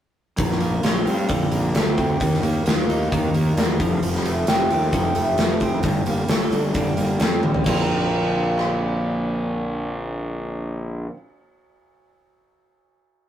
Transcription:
0.37 A#1 A#2, kick, open hi-hat
0.51 snare
0.60 A#3, open hi-hat
0.83 A#1 F4, snare, open hi-hat
1.06 G2 C4, open hi-hat
1.29 A#1 D3, kick, open hi-hat
1.51 A#1 A#3, open hi-hat
1.74 D2 D3, snare, open hi-hat
1.98 C4, kick, open hi-hat
2.20 D#2 D#3, kick, open hi-hat
2.34 snare
2.42 D#2 A#3, open hi-hat
2.66 D#2 F4, snare, open hi-hat
2.80 snare
2.88 D#2 D#4, open hi-hat
3.12 D#2 D#3, kick, open hi-hat
3.34 D#2 A#3, open hi-hat
3.57 E2 D#3, snare, open hi-hat
3.80 F1 F3, kick, open hi-hat
4.03 F1 F3, open hi-hat
4.15 snare
4.25 A3, open hi-hat
4.47 F1 G4, snare, open hi-hat
4.70 D#2 C4, open hi-hat
4.93 F1 F3, kick, open hi-hat
5.15 F1 A3, open hi-hat
5.38 F1 F3, snare, open hi-hat
5.60 C4, kick, open hi-hat
5.83 G1 G2, kick, open hi-hat
6.06 G1 A#3, open hi-hat
6.28 G1 A4, snare, open hi-hat
6.51 G1 D4, open hi-hat
6.74 G1 G3, kick, open hi-hat
6.97 G1 A#3, open hi-hat
7.20 F2 G3, snare, open hi-hat
7.43 A1 D4, high tom
7.54 floor tom
7.64 A#1 A#2 D3 A#3 C4, kick, crash
7.69 F4
8.58 cross-stick

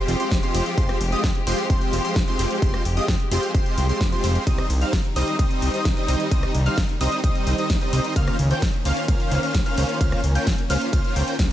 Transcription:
Already playing: F3 G#3 C4 F4 G4 C5 C6
0.08 F1, open hi-hat
0.20 G#3 C4 F4 G4 C5 C6, closed hi-hat
0.31 F1, kick, snare, closed hi-hat
0.43 G#3 C4 F4 G4 C5 C6, closed hi-hat
0.55 F1, open hi-hat
0.66 closed hi-hat
0.78 F1 G#3 C4 F4 G4 C5 C6, kick, closed hi-hat
0.89 cross-stick, closed hi-hat
1.01 F1, open hi-hat
1.12 G#3 C4 F4 G4 D#5 D#6, closed hi-hat
1.24 F2, kick, snare, closed hi-hat
1.35 closed hi-hat
1.47 F1 G#3 C4 F4 G4 C5 C6, open hi-hat
1.58 closed hi-hat
1.70 F1 G#3 C4 F4 G4 C5 C6, kick, closed hi-hat
1.82 closed hi-hat
1.93 F1, open hi-hat
2.05 G#3 C4 F4 G4 C5 C6, closed hi-hat
2.16 F1, kick, snare, closed hi-hat
2.28 G#3 C4 F4 G4 C5 C6, closed hi-hat
2.39 F1, open hi-hat
2.51 closed hi-hat
2.62 F1 G#3 C4 F4 G4 C5 C6, kick, closed hi-hat
2.74 cross-stick, closed hi-hat
2.85 F1, open hi-hat
2.97 G#3 C4 F4 G4 D#5 D#6, closed hi-hat
3.08 F2, kick, snare, closed hi-hat
3.20 closed hi-hat
3.31 F1 G#3 C4 F4 G4 C5 C6, open hi-hat
3.43 closed hi-hat
3.55 F1 G#3 C4 F4 G4 C5 C6, kick, closed hi-hat
3.66 closed hi-hat
3.78 C2, open hi-hat
3.89 G#3 C4 F4 G4 C5 C6, closed hi-hat
4.01 F2, kick, snare, closed hi-hat
4.12 G#3 C4 F4 G4 C5 C6, closed hi-hat
4.24 F1, open hi-hat
4.35 closed hi-hat
4.47 C2 D#3 G3 C4 D#4 C5 D#5 D#6, kick, closed hi-hat, ride
4.58 cross-stick, closed hi-hat
4.70 C2, open hi-hat
4.81 G3 C4 D#4 C5 F5 F6, closed hi-hat
4.93 G1, kick, snare, closed hi-hat, ride
5.05 closed hi-hat
5.16 C2 G3 C4 D#4 C5 D#5 D#6, open hi-hat
5.28 closed hi-hat
5.39 C2 G3 C4 D#4 C5 D#5 D#6, kick, closed hi-hat, ride
5.51 closed hi-hat
5.62 C2, open hi-hat
5.74 G3 C4 D#4 C5 D#5 D#6, closed hi-hat
5.85 C2, kick, snare, closed hi-hat, ride
5.97 G3 C4 D#4 C5 D#5 D#6, closed hi-hat
6.08 C2, open hi-hat
6.20 closed hi-hat
6.31 C2 G3 C4 D#4 C5 D#5 D#6, kick, closed hi-hat, ride
6.43 cross-stick, closed hi-hat
6.55 C2, open hi-hat
6.66 G3 C4 D#4 C5 F5 F6, closed hi-hat
6.78 G1, kick, snare, closed hi-hat, ride
6.89 closed hi-hat
7.01 C2 G3 C4 D#4 C5 D#5 D#6, open hi-hat
7.12 closed hi-hat
7.24 C2 G3 C4 D#4 C5 D#5 D#6, kick, closed hi-hat, ride
7.35 closed hi-hat
7.47 C2, open hi-hat
7.58 G3 C4 D#4 C5 D#5 D#6, closed hi-hat
7.70 C2, kick, snare, closed hi-hat, ride
7.81 G3 C4 D#4 C5 D#5 D#6, closed hi-hat
7.93 C2, open hi-hat
8.05 closed hi-hat
8.16 C#2 A#3 C#4 F4 C5 F5 F6, kick, closed hi-hat, ride
8.28 cross-stick, closed hi-hat
8.39 C#2, open hi-hat
8.51 A#3 C#4 F4 C5 G5 G6, closed hi-hat
8.62 G#1, kick, snare, closed hi-hat, ride
8.74 closed hi-hat
8.85 C#2 A#3 C#4 F4 C5 F5 F6, open hi-hat
8.97 closed hi-hat
9.08 C#2 A#3 C#4 F4 C5 F5 F6, kick, closed hi-hat, ride
9.20 closed hi-hat
9.31 C#2, open hi-hat
9.43 A#3 C#4 F4 C5 F5 F6, closed hi-hat
9.55 C#2, kick, snare, closed hi-hat, ride
9.66 A#3 C#4 F4 C5 F5 F6, closed hi-hat
9.78 C#2, open hi-hat
9.89 closed hi-hat
10.01 C#2 A#3 C#4 F4 C5 F5 F6, kick, closed hi-hat, ride
10.12 cross-stick, closed hi-hat
10.24 C#2, open hi-hat
10.35 A#3 C#4 F4 C5 G5 G6, closed hi-hat
10.47 G#1, kick, snare, closed hi-hat, ride
10.58 closed hi-hat
10.70 C#2 A#3 C#4 F4 C5 F5 F6, open hi-hat
10.81 closed hi-hat
10.93 C#2 A#3 C#4 F4 C5 F5 F6, kick, closed hi-hat, ride
11.05 closed hi-hat
11.16 C#2 A#3 C#4 F4 C5 G5 G6, open hi-hat
11.28 closed hi-hat
11.39 C#2, kick, snare, closed hi-hat, ride

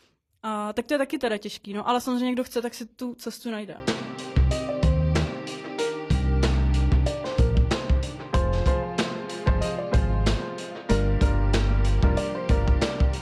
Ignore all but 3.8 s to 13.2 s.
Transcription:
Already playing: D#3 C4 G4 C5
3.87 snare, clap, closed hi-hat
4.19 closed hi-hat
4.36 C2, kick
4.51 D#5, closed hi-hat
4.69 D5
4.83 D#2 C5, kick, closed hi-hat
5.15 snare, clap, closed hi-hat
5.47 closed hi-hat
5.78 D4 A#4, closed hi-hat
6.10 C2, kick, closed hi-hat
6.43 snare, clap, closed hi-hat
6.74 closed hi-hat
6.92 C2, kick
7.06 D5, closed hi-hat
7.24 C5, snare
7.38 A#1 A#4, kick, closed hi-hat
7.57 kick
7.71 C5, snare, clap, closed hi-hat
7.90 kick
8.03 closed hi-hat
8.33 F1 C3 F3 G#3 F4 G#4 C5, kick, closed hi-hat
8.52 snare
8.66 F3 F4 G#4 C5, kick, closed hi-hat
8.98 snare, clap, closed hi-hat
9.29 closed hi-hat
9.46 G1 F3 F4 G#4 C5, kick
9.61 D#5, closed hi-hat
9.78 D5
9.91 G#1 F3 F4 G#4 C5, kick, closed hi-hat
10.26 snare, clap, closed hi-hat
10.58 closed hi-hat
10.89 G1 F3 G3 A#3 D4 F4 G4 A#4, closed hi-hat
11.21 G1 G3 D4 F4 A#4, kick, closed hi-hat
11.53 snare, clap, closed hi-hat
11.85 closed hi-hat
12.03 F1 G3 D4 F4 A#4, kick
12.17 D5, closed hi-hat
12.35 C5
12.49 G1 G3 D4 F4 A#4, kick, closed hi-hat
12.68 kick
12.81 D5, snare, clap, closed hi-hat
13.00 kick
13.13 closed hi-hat

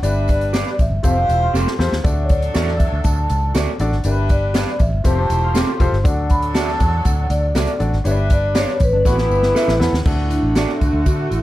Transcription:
0.02 G1 G3 D4 G4 B4 D5 E5, closed hi-hat, tambourine
0.28 D5, kick, closed hi-hat, tambourine
0.41 closed hi-hat
0.53 G4 B4 D5, snare, closed hi-hat, tambourine
0.67 snare
0.79 A1 E5, kick, closed hi-hat, tambourine
0.91 G1
1.03 F1 A3 C4 F4 G4 A4 C5 F5, kick, closed hi-hat, tambourine
1.17 D4
1.29 E1 E4, closed hi-hat, tambourine
1.43 F4
1.54 F1 C4 G4 A4, snare, tambourine
1.67 snare
1.79 E2 F4 G4 A4 C5, snare, tambourine
1.92 D#2, snare
2.04 D2 F#3 D4 F#4 A4 D5 E5, kick, closed hi-hat, tambourine
2.24 C#5
2.29 D5, kick, closed hi-hat, tambourine
2.42 closed hi-hat
2.54 E2 F#4 A4 D5, snare, closed hi-hat, tambourine
2.68 snare
2.78 E5, kick, closed hi-hat, tambourine
2.92 D2
3.04 D2 A5, kick, closed hi-hat, tambourine
3.30 C#2, closed hi-hat, tambourine
3.54 D2 F#4 A4 D5, snare, closed hi-hat, tambourine
3.79 A1 D4 F#4 A4 D5, closed hi-hat, tambourine
3.92 G#1, snare
4.04 G1 G3 D4 G4 A#4 B4 D5 E5, closed hi-hat, tambourine
4.11 B4
4.29 D5, kick, closed hi-hat, tambourine
4.54 G4 B4 D5, snare, closed hi-hat, tambourine
4.67 snare
4.79 A1 E5, kick, closed hi-hat, tambourine
4.92 G1
5.04 F1 A3 C4 F4 G4 A4 C5 A5, kick, closed hi-hat, tambourine
5.18 D4
5.30 E1 E4, closed hi-hat, tambourine
5.44 F4
5.54 C4 G4 A4, snare, closed hi-hat, tambourine
5.80 F1 F4 G4 A4 C5, kick, closed hi-hat, tambourine
5.92 G1, snare
6.04 D2 F#3 D4 F#4 A4 D5 F#5, kick, closed hi-hat, tambourine
6.30 B5, kick, closed hi-hat, tambourine
6.42 closed hi-hat
6.54 F#4 A4 D5 A5, snare, closed hi-hat, tambourine
6.68 snare
6.80 E2, kick, closed hi-hat, tambourine
7.04 D2 F#5, kick, closed hi-hat, tambourine
7.30 D2 D5, closed hi-hat, tambourine
7.55 C#2 F#4 A4 D5, snare, closed hi-hat, tambourine
7.67 closed hi-hat
7.79 A1 D4 F#4 A4 D5, closed hi-hat, tambourine
7.93 G#1, snare
8.04 G1 G3 D4 G4 B4 C#5 E5, closed hi-hat, tambourine
8.11 D5
8.30 D5, kick, closed hi-hat, tambourine
8.55 G4 B4 C#5 D5, snare, closed hi-hat, tambourine
8.68 snare
8.80 A1 B4, kick, closed hi-hat, tambourine
8.93 G1 D4
9.05 A1 E3 B3 E4 F#4 G4 A4 B4, kick, snare, tambourine
9.18 E4, snare
9.30 G1, tambourine
9.43 snare
9.55 A4 B4 E5, snare, tambourine
9.68 A1, snare
9.79 E2 B3 E4 A4 B4, snare, tambourine
9.93 D#2, snare
10.05 D2 D3 A3 D4 F#4 A4, kick, crash, tambourine
10.25 E4
10.31 D4, closed hi-hat, tambourine
10.43 A1
10.55 F#4 A4 D5, snare, closed hi-hat, tambourine
10.69 snare
10.81 D2, kick, closed hi-hat, tambourine
10.93 D2
11.06 D3 F#4, kick, closed hi-hat, tambourine
11.30 A1 E4, closed hi-hat, tambourine

